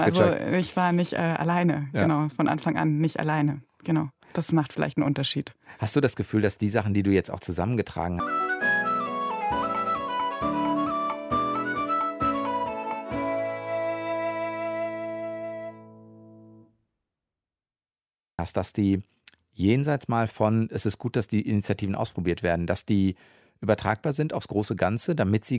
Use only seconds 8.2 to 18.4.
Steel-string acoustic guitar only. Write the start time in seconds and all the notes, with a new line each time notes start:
Already playing: F#3 B3 D4 F#4
8.39 B3 D4 F#4
8.60 E2 B2 F#3 G#3 B3 E4
9.05 F#3 G#3 B3 E4
9.51 A2 E3 G3 C#4 E4
9.96 E3 G3 C#4 E4
10.19 G3 C#4 E4
10.41 D3 F#3 A3 D4 E4
10.85 F#3 A3 D4 E4
11.10 A3 D4 E4
11.30 E2 B2 E3 G#3 D4 E4
11.75 E3 G#3 D4 E4
11.99 E3 G#3 D4 E4
12.20 A2 E3 A3 C#4 E4
12.65 E3 A3 C#4 E4
12.88 A3 C#4 E4
13.09 A2 E3 A3 C#4
13.14 E4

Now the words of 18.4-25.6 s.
hast, dass die jenseits mal von, es ist gut, dass die Initiativen ausprobiert werden, dass die übertragbar sind aufs große Ganze, damit sie